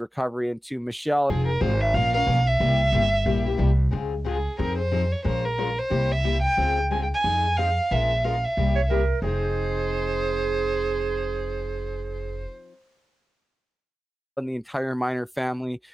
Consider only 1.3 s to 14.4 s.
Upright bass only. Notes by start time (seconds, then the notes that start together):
Already playing: F1
1.61 G#1
1.94 A#1
2.27 B1
2.60 C2
2.92 G1
3.26 A#1
3.59 C2
3.93 C#2
4.59 F2
5.25 A#1
5.91 C2
6.58 C#2
7.24 F2
7.91 A#1
8.57 C2
9.22 F1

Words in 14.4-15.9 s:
and the entire Miner family.